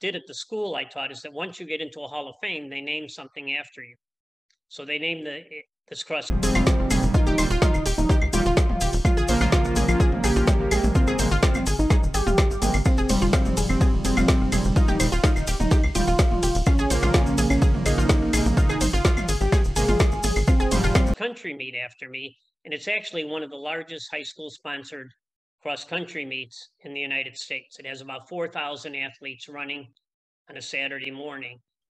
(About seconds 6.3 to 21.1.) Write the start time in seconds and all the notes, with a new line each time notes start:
Already playing: G#2 F3 G3
6.31 D#1
6.43 F1 C4 G#4 G#5, open hi-hat, shaker
6.55 F1 F4 F5, mid tom, claves, shaker
6.66 kick, snare, shaker
6.79 F1
6.90 F1 A#2 D#3 G3 G#4 G#5, mid tom, open hi-hat, claves, shaker
7.03 F1, shaker
7.14 D#4 F4 F5, kick, shaker
7.26 D#1 G4 G5, mid tom, shaker
7.38 D#1 A#2 D#3 G3 C5 C6, open hi-hat, claves, shaker
7.50 D#1 F4 F5, shaker
7.62 D#4 F4 F5, kick, snare, mid tom, shaker
7.74 D#1, claves, shaker
7.86 D#1 G4 G5, open hi-hat, shaker
7.98 D#1 D#4, mid tom, shaker
8.09 G4 G5, kick, snare, shaker
8.22 C#2, claves
8.33 D#1 A#2 D#3 G3 F4 G4 G5, mid tom, open hi-hat, shaker
8.45 D#1 F4 F5, shaker
8.57 kick, snare, claves, shaker
8.69 D#1, mid tom
8.81 D#1 G4 G5, open hi-hat, shaker
8.93 D#1, open hi-hat, shaker
9.05 F4 F5, kick, mid tom, claves, shaker
9.17 A#1 G#4 G#5, shaker
9.28 A#1 C#3 F3 A#3 C5 C6, open hi-hat, shaker
9.41 A#1 F4 F5, mid tom, claves, shaker
9.52 F4 F5, kick, snare, shaker
9.65 A#1, shaker
9.76 A#1 G#4 G#5, mid tom, open hi-hat, shaker
9.88 A#1 F4, claves, shaker
10.00 G#4 G#5, kick, shaker
10.12 G#1, mid tom
10.24 A#1 G4 G#4 G#5, open hi-hat, claves, shaker
10.36 A#1 F4 F5, shaker
10.47 kick, snare, mid tom, shaker
10.60 A#1
10.71 A#1 C3 G#3 A#3 G#4 G#5, open hi-hat, claves, shaker
10.84 A#1, mid tom, shaker
10.95 C4 F4 F5, kick, shaker
11.07 G#1 G#4 G#5, claves, shaker
11.19 G#1 C3 G#3 A#3 C5 C6, mid tom, open hi-hat, shaker
11.31 G#1 F4 F5, shaker
11.43 C4 F4 F5, kick, snare, shaker
11.54 G#1, mid tom, claves, shaker
11.66 G#1 G#4 G#5, open hi-hat, shaker
11.79 G#1 D#4, shaker
11.90 G#4 G#5, kick, snare, mid tom, claves, shaker
12.03 D#1, shaker
12.14 G#1 G4 G#4 G#5, open hi-hat, shaker
12.27 D#1 F4 F5, mid tom, shaker
12.38 kick, snare, claves, shaker
12.50 G#1, shaker
12.62 G#1 C3 G#3 A#3 G#4 G#5, mid tom, open hi-hat, shaker
12.74 G#1, open hi-hat, claves, shaker
12.85 C4 F4 F5, kick, ride, claves, shaker
12.97 F1 G#4 G#5, shaker
13.09 F1 G#2 F3 G3 C5 C6, mid tom, open hi-hat, ride, shaker
13.21 F1 F4 F5, shaker
13.33 C4 F4 F5, kick, snare, ride, claves, shaker
13.45 F1, mid tom, shaker
13.57 F1 G#4 G#5, open hi-hat, ride, shaker
13.69 F1 C4, claves, shaker
13.81 G#4 G#5, kick, mid tom, ride, shaker
13.93 D#1
14.05 F1 C4 G#4 G#5, open hi-hat, ride, shaker
14.17 F1 F4 F5, mid tom, claves, shaker
14.28 kick, snare, ride, shaker
14.41 F1
14.52 F1 A#2 D#3 G3 G#4 G#5, mid tom, open hi-hat, ride, claves, shaker
14.64 F1, shaker
14.76 D#4 F4 F5, kick, ride, shaker
14.88 D#1 G4 G5, mid tom, shaker
15.00 D#1 A#2 D#3 G3 C5 C6, open hi-hat, ride, claves, shaker
15.12 D#1 F4 F5, shaker
15.24 D#4 F4 F5, kick, snare, mid tom, ride, shaker
15.36 D#1, claves, shaker
15.47 D#1 G4 G5, open hi-hat, ride, shaker
15.60 D#1 D#4, mid tom, shaker
15.71 G4 G5, kick, snare, ride, shaker
15.84 C#2, claves
15.95 D#1 A#2 D#3 G3 F4 G4 G5, mid tom, open hi-hat, ride, shaker
16.07 D#1 F4 F5, shaker
16.19 kick, snare, ride, claves, shaker
16.31 D#1, mid tom
16.43 D#1 G4 G5, open hi-hat, ride, shaker
16.55 D#1, open hi-hat, shaker
16.66 C#4 F4 F5, kick, mid tom, ride, claves, shaker
16.78 A#1 G#4 G#5, shaker
16.90 A#1 C#3 F3 A#3 C5 C6, open hi-hat, ride, shaker
17.02 A#1 F4 F5, mid tom, claves, shaker
17.14 C#4 F4 F5, kick, snare, ride, shaker
17.26 A#1, shaker
17.38 A#1 G#4 G#5, mid tom, open hi-hat, ride, shaker
17.50 A#1 C#4, claves, shaker
17.62 G#4 G#5, kick, ride, shaker
17.74 G#1, mid tom
17.86 A#1 D#4 G#4 G#5, open hi-hat, ride, claves, shaker
17.98 A#1 F4 F5, shaker
18.09 kick, snare, mid tom, ride, shaker
18.22 A#1
18.33 A#1 C3 G#3 A#3 G#4 G#5, open hi-hat, ride, claves, shaker
18.46 A#1, mid tom, shaker
18.57 D#4 F4 F5, kick, ride, shaker
18.69 G#1 G#4 G#5, claves, shaker
18.81 G#1 C5 C6, mid tom, open hi-hat, ride, shaker
18.93 G#1 F4 F5, shaker
19.05 F4 F5, kick, snare, ride, shaker
19.17 G#1, mid tom, claves, shaker
19.28 G#1 G#4 G#5, open hi-hat, ride, shaker
19.40 G#1 G4, shaker
19.52 G#4 G#5, kick, snare, mid tom, ride, claves, shaker
19.64 D#1, shaker
19.76 G#1 C3 G#3 A#3 G#4 G#5, open hi-hat, ride, shaker
19.88 G#1 F4 F5, mid tom, shaker
19.99 kick, snare, ride, claves, shaker
20.12 G#1, shaker
20.23 G#1 G#4 G#5, mid tom, open hi-hat, ride, shaker
20.36 G#1, open hi-hat, claves, shaker
20.47 C4 F4 F5, kick, ride, claves, shaker
20.60 F1 G#4 G#5, shaker
20.71 F1 G#2 F3 G3 C5 C6, mid tom, open hi-hat, ride, shaker
20.84 F1 F4 F5, shaker
20.95 C4 F4 F5, kick, snare, ride, claves, shaker
21.07 F1, mid tom, shaker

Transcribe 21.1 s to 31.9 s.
country meet after me, and it's actually one of the largest high school sponsored cross country meets in the United States. It has about 4,000 athletes running on a Saturday morning,